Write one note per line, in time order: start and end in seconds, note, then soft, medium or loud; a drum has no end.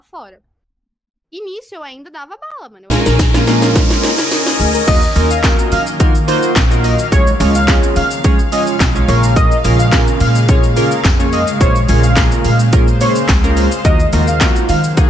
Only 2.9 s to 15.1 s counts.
2.90 3.03 G#3 medium
2.90 3.03 A#3 medium
2.90 3.03 C#4 medium
2.90 4.84 C#4 medium
2.90 3.03 F4 loud
2.90 3.04 G#4 medium
2.90 4.84 A#4 medium
2.90 4.85 D#5 medium
2.90 4.84 G#5 medium
2.90 snare loud
2.90 open hi-hat medium
2.90 riser medium
2.90 shaker medium
3.06 3.81 A#1 medium
3.06 3.17 A#4 loud
3.06 snare loud
3.06 shaker medium
3.19 kick loud
3.19 snare loud
3.19 closed hi-hat medium
3.19 tambourine medium
3.19 shaker medium
3.34 3.42 G#3 medium
3.34 3.42 A#3 medium
3.34 3.42 C#4 medium
3.34 3.42 F4 loud
3.34 snare loud
3.34 shaker medium
3.47 4.11 G#3 medium
3.47 3.60 A#3 medium
3.47 4.11 A#3 medium
3.47 4.11 C#4 medium
3.47 4.11 F4 loud
3.47 snare loud
3.47 open hi-hat medium
3.47 shaker medium
3.62 3.73 C#4 medium
3.62 snare loud
3.62 shaker medium
3.75 3.88 G#4 medium
3.75 kick loud
3.75 snare loud
3.75 closed hi-hat medium
3.75 shaker medium
3.90 snare loud
3.90 shaker medium
4.03 4.16 C#5 medium
4.03 snare loud
4.03 open hi-hat medium
4.03 shaker medium
4.18 snare loud
4.18 shaker medium
4.31 snare loud
4.31 closed hi-hat medium
4.31 tambourine medium
4.31 shaker medium
4.46 4.57 C#4 medium
4.46 snare loud
4.46 shaker medium
4.60 4.78 D2 medium
4.60 4.72 G#4 medium
4.60 open hi-hat medium
4.60 shaker soft
4.74 4.85 A#4 loud
4.74 shaker medium
4.87 5.06 D#2 loud
4.87 7.10 D#3 medium
4.87 7.10 F#3 medium
4.87 5.01 A#3 medium
4.87 7.10 A#3 medium
4.87 5.02 D#4 medium
4.87 5.02 F4 medium
4.87 5.02 F#4 medium
4.87 5.02 A#4 medium
4.87 5.08 D#5 loud
4.87 13.81 F5 medium
4.87 kick loud
4.87 closed hi-hat medium
4.87 crash loud
4.87 shaker medium
5.03 shaker soft
5.15 5.53 D#2 loud
5.15 5.30 A#3 medium
5.15 5.30 D#4 medium
5.15 5.30 F4 medium
5.15 5.30 F#4 medium
5.15 5.30 A#4 medium
5.15 open hi-hat medium
5.15 shaker medium
5.31 5.51 F5 medium
5.31 shaker medium
5.43 5.75 A#3 medium
5.43 5.75 D#4 medium
5.43 5.75 F4 medium
5.43 5.75 F#4 medium
5.43 5.75 A#4 medium
5.43 kick loud
5.43 snare medium
5.43 clap loud
5.43 closed hi-hat medium
5.43 tambourine medium
5.43 shaker medium
5.59 shaker medium
5.72 6.28 D#3 medium
5.72 5.83 F5 medium
5.72 open hi-hat medium
5.72 shaker medium
5.87 shaker medium
5.99 6.13 A#3 medium
5.99 6.14 D#4 medium
5.99 6.14 F4 medium
5.99 6.14 F#4 medium
5.99 6.14 A#4 loud
5.99 kick loud
5.99 closed hi-hat medium
5.99 shaker medium
6.15 shaker medium
6.27 6.52 A#3 medium
6.27 6.52 D#4 medium
6.27 6.52 F4 medium
6.27 6.52 F#4 medium
6.27 6.52 C5 loud
6.27 open hi-hat medium
6.27 shaker medium
6.43 shaker medium
6.56 6.93 A#1 medium
6.56 kick loud
6.56 snare medium
6.56 clap loud
6.56 closed hi-hat medium
6.56 tambourine loud
6.56 shaker medium
6.71 6.94 A#3 medium
6.71 6.94 D#4 medium
6.71 6.94 F4 medium
6.71 6.94 F#4 medium
6.71 6.94 A#4 medium
6.71 shaker medium
6.84 6.95 D#5 medium
6.84 open hi-hat medium
6.84 shaker medium
6.99 shaker loud
7.12 7.31 C#2 loud
7.12 13.81 C#3 medium
7.12 9.06 F3 medium
7.12 7.26 G#3 medium
7.12 13.81 G#3 medium
7.12 7.26 C#4 medium
7.12 7.26 F4 medium
7.12 7.26 G#4 medium
7.12 7.32 C#5 loud
7.12 7.26 C#5 medium
7.12 kick loud
7.12 closed hi-hat medium
7.12 shaker medium
7.27 shaker soft
7.40 7.77 C#2 loud
7.40 7.54 G#3 medium
7.40 7.54 C#4 medium
7.40 7.54 F4 medium
7.40 7.54 G#4 medium
7.40 7.54 C#5 medium
7.40 open hi-hat medium
7.40 shaker medium
7.55 7.75 F5 medium
7.55 shaker medium
7.68 8.00 G#3 medium
7.68 8.00 C#4 medium
7.68 8.00 F4 medium
7.68 8.00 G#4 medium
7.68 8.00 C#5 medium
7.68 kick loud
7.68 snare medium
7.68 clap loud
7.68 closed hi-hat medium
7.68 tambourine medium
7.68 shaker medium
7.83 shaker medium
7.96 8.52 C#3 medium
7.96 8.07 F5 medium
7.96 open hi-hat medium
7.96 shaker medium
8.11 shaker medium
8.24 8.38 G#3 loud
8.24 8.38 C#4 medium
8.24 8.38 F4 medium
8.24 8.39 G#4 medium
8.24 8.39 C#5 loud
8.24 kick loud
8.24 closed hi-hat medium
8.24 shaker medium
8.39 shaker medium
8.52 8.76 G#3 medium
8.52 8.76 C#4 medium
8.52 8.76 F4 medium
8.52 8.76 G#4 medium
8.52 8.76 C#5 medium
8.52 8.63 D#5 medium
8.52 open hi-hat medium
8.52 shaker medium
8.67 shaker medium
8.80 8.99 B1 loud
8.80 kick loud
8.80 snare medium
8.80 clap loud
8.80 closed hi-hat medium
8.80 tambourine loud
8.80 shaker medium
8.95 9.08 G#3 medium
8.95 9.07 C#4 medium
8.95 9.07 F4 medium
8.95 9.07 G#4 medium
8.95 9.09 C#5 medium
8.95 shaker medium
9.08 9.46 A#1 loud
9.08 9.54 A#3 medium
9.08 11.31 A#3 medium
9.08 9.54 C#4 medium
9.08 9.54 F4 medium
9.08 9.54 G#4 medium
9.08 9.54 A#4 medium
9.08 9.19 C#5 medium
9.08 open hi-hat medium
9.08 shaker soft
9.23 shaker medium
9.36 9.57 D#5 loud
9.36 kick loud
9.36 closed hi-hat medium
9.36 shaker medium
9.51 shaker soft
9.64 10.02 A#1 loud
9.64 9.78 A#3 medium
9.64 9.78 C#4 medium
9.64 9.78 F4 medium
9.64 9.79 G#4 medium
9.64 9.79 A#4 medium
9.64 open hi-hat medium
9.64 shaker medium
9.79 10.00 F5 medium
9.79 shaker medium
9.92 10.24 A#3 medium
9.92 10.24 C#4 medium
9.92 10.24 F4 medium
9.92 10.24 G#4 medium
9.92 10.24 A#4 medium
9.92 kick loud
9.92 snare medium
9.92 clap loud
9.92 closed hi-hat medium
9.92 tambourine medium
9.92 shaker medium
10.08 shaker medium
10.20 10.76 A#2 medium
10.20 10.31 F5 medium
10.20 open hi-hat medium
10.20 shaker medium
10.35 shaker medium
10.48 10.62 A#3 medium
10.48 10.63 C#4 medium
10.48 10.63 F4 medium
10.48 10.63 G#4 medium
10.48 10.63 C#5 loud
10.48 kick loud
10.48 closed hi-hat medium
10.48 shaker medium
10.64 shaker medium
10.76 11.00 A#3 medium
10.76 11.00 C#4 medium
10.76 11.00 F4 medium
10.76 11.00 G#4 medium
10.76 11.01 A#4 loud
10.76 open hi-hat medium
10.76 shaker medium
10.91 shaker medium
11.05 11.42 F2 loud
11.05 kick loud
11.05 snare medium
11.05 clap loud
11.05 closed hi-hat medium
11.05 tambourine loud
11.05 shaker medium
11.19 11.43 A#3 medium
11.19 11.43 C#4 medium
11.19 11.43 F4 medium
11.19 11.43 G#4 medium
11.19 11.43 C#5 medium
11.19 shaker medium
11.32 13.82 C5 medium
11.32 11.44 D#5 medium
11.32 open hi-hat medium
11.32 shaker soft
11.47 shaker medium
11.60 11.79 A#1 loud
11.60 11.74 A#3 medium
11.60 11.75 C#4 medium
11.60 11.75 F4 medium
11.60 11.75 G#4 medium
11.60 11.75 C5 medium
11.60 11.81 C#5 loud
11.60 kick loud
11.60 closed hi-hat medium
11.60 shaker medium
11.76 shaker medium
11.89 12.26 A#1 loud
11.89 12.03 A#3 medium
11.89 12.03 C#4 medium
11.89 12.03 F4 medium
11.89 12.03 G#4 medium
11.89 12.03 C#5 medium
11.89 open hi-hat medium
11.89 shaker medium
12.03 12.24 F5 medium
12.03 shaker medium
12.17 12.48 A#3 medium
12.17 12.48 C#4 medium
12.17 12.48 F4 medium
12.17 12.48 G#4 medium
12.17 12.48 A#4 medium
12.17 kick loud
12.17 snare medium
12.17 clap loud
12.17 closed hi-hat medium
12.17 tambourine medium
12.17 shaker medium
12.32 shaker medium
12.45 13.01 A#2 medium
12.45 12.56 F5 medium
12.45 open hi-hat medium
12.45 shaker medium
12.59 shaker medium
12.73 12.87 A#3 medium
12.73 12.87 C#4 medium
12.73 12.87 F4 medium
12.73 12.87 G#4 medium
12.73 12.87 A#4 loud
12.73 kick loud
12.73 closed hi-hat medium
12.73 shaker medium
12.88 shaker medium
13.01 13.25 A#3 medium
13.01 13.25 C#4 medium
13.01 13.25 F4 medium
13.01 13.25 G#4 medium
13.01 13.25 C5 medium
13.01 13.12 C#5 medium
13.01 open hi-hat medium
13.01 shaker medium
13.15 shaker medium
13.29 13.66 C#2 medium
13.29 kick loud
13.29 snare medium
13.29 clap loud
13.29 closed hi-hat medium
13.29 tambourine loud
13.29 shaker medium
13.44 13.67 A#3 medium
13.44 13.67 C#4 medium
13.44 13.67 F4 medium
13.44 13.67 G#4 medium
13.44 13.67 A#4 loud
13.44 shaker medium
13.57 open hi-hat medium
13.57 shaker medium
13.72 shaker medium
13.85 14.04 D#2 loud
13.85 15.10 D#3 medium
13.85 15.10 F#3 medium
13.85 13.99 A#3 medium
13.85 15.10 A#3 medium
13.85 13.99 D#4 medium
13.85 13.99 F4 medium
13.85 13.99 F#4 medium
13.85 13.99 A#4 medium
13.85 14.05 D#5 loud
13.85 15.10 F5 medium
13.85 kick loud
13.85 closed hi-hat medium
13.85 shaker medium
14.00 shaker soft
14.13 14.50 D#2 loud
14.13 14.27 A#3 medium
14.13 14.27 D#4 medium
14.13 14.27 F4 medium
14.13 14.27 F#4 medium
14.13 14.27 A#4 medium
14.13 open hi-hat medium
14.13 shaker medium
14.28 14.48 F5 medium
14.28 shaker medium
14.41 14.72 A#3 medium
14.41 14.73 D#4 medium
14.41 14.73 F4 medium
14.41 14.73 F#4 medium
14.41 14.73 A#4 medium
14.41 kick loud
14.41 snare medium
14.41 clap loud
14.41 closed hi-hat medium
14.41 tambourine medium
14.41 shaker medium
14.56 shaker medium
14.69 15.10 D#3 medium
14.69 14.80 F5 medium
14.69 open hi-hat medium
14.69 shaker medium
14.84 shaker medium
14.97 15.10 A#3 loud
14.97 15.10 D#4 medium
14.97 15.10 F4 medium
14.97 15.10 F#4 medium
14.97 15.10 G#4 loud
14.97 kick loud
14.97 closed hi-hat medium
14.97 shaker medium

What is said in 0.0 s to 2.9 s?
fora. E nisso eu ainda dava bala, mano. Eu